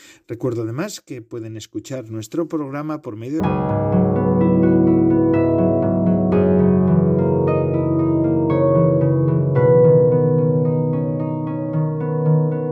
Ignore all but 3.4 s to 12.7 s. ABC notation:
X:1
M:3/4
L:1/16
Q:1/4=57
K:B
V:1 name="Harp"
[fgb]8 e4 | G4 d4 c4 | B12 |]
V:2 name="Harp"
[C,,G,B,DG] G,, F, B, E F E B, G,, F, G,, F, | F,, C, E, A, D E D A, C, E, C, E, | B,, D, B, C D C D C D, B, D, B, |]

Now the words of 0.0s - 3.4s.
Recuerdo además que pueden escuchar nuestro programa por medio